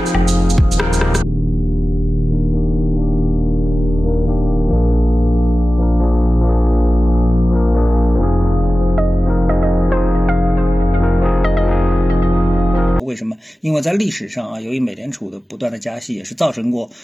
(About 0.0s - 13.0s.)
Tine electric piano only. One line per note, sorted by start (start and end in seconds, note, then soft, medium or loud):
0.00 0.78 F3 medium
0.00 0.79 C4 medium
0.00 0.80 D#4 medium
0.00 1.25 G#4 loud
0.00 0.81 A#4 medium
0.78 0.98 F3 medium
0.78 0.99 C4 medium
0.78 1.00 D#4 medium
0.78 1.00 A#4 loud
0.99 1.20 F3 medium
0.99 1.21 C4 medium
0.99 1.21 D#4 medium
1.04 1.22 G4 loud
1.19 2.28 D#3 medium
1.19 2.29 A#3 medium
1.24 2.30 D4 medium
1.24 2.32 G4 medium
2.30 2.51 D#3 medium
2.30 2.51 A#3 medium
2.30 2.52 D4 medium
2.30 2.53 A#4 medium
2.52 2.92 D#3 medium
2.52 2.95 A#3 medium
2.52 2.96 D4 medium
2.56 2.96 G4 medium
2.93 4.02 D#3 medium
2.93 4.03 A#3 medium
2.99 4.04 D4 medium
2.99 4.06 G4 medium
4.04 4.24 D#3 medium
4.04 4.25 A#3 medium
4.04 4.26 D4 medium
4.08 4.27 A#4 medium
4.25 4.68 D#3 medium
4.25 4.69 A#3 medium
4.25 4.70 D4 medium
4.30 4.70 G4 medium
4.68 5.76 F3 medium
4.68 5.77 A#3 medium
4.73 5.79 D4 medium
4.73 5.80 G#4 medium
5.78 5.99 F3 medium
5.78 5.99 A#3 medium
5.78 6.00 D4 medium
5.82 6.01 A#4 medium
6.00 6.40 F3 medium
6.00 6.43 A#3 medium
6.00 6.43 D4 medium
6.00 6.44 G#4 medium
6.41 7.50 F3 medium
6.41 7.51 A#3 medium
6.47 7.52 D4 medium
6.47 7.54 G#4 medium
7.51 7.72 F3 medium
7.51 7.73 A#3 medium
7.51 7.73 D4 medium
7.55 7.74 A#4 medium
7.74 8.14 F3 medium
7.74 8.16 A#3 medium
7.74 8.17 D4 medium
7.74 8.18 G#4 medium
8.15 9.23 F3 medium
8.15 9.25 C4 medium
8.20 9.26 D#4 medium
8.20 9.28 G#4 medium
9.25 9.46 F3 medium
9.25 9.47 C4 medium
9.25 9.47 D#4 medium
9.30 9.48 A#4 medium
9.47 9.88 F3 medium
9.47 9.90 C4 medium
9.47 9.91 D#4 medium
9.52 9.92 G#4 medium
9.89 10.97 F3 medium
9.89 10.99 C4 medium
9.94 11.00 D#4 medium
9.94 11.01 G#4 medium
10.99 11.20 F3 medium
10.99 11.21 C4 medium
10.99 11.21 D#4 medium
11.03 11.22 A#4 medium
11.21 11.62 F3 medium
11.21 11.64 C4 medium
11.21 11.65 D#4 medium
11.21 11.66 G#4 medium
11.63 12.71 F3 medium
11.63 12.73 C4 medium
11.68 12.74 D#4 medium
11.68 12.75 G#4 medium
12.74 12.94 F3 medium
12.74 12.95 C4 medium
12.74 12.96 D#4 medium
12.78 12.96 A#4 medium
12.95 13.00 F3 medium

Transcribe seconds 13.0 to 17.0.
为什么？因为在历史上啊，由于美联储的不断的加息，也是造成过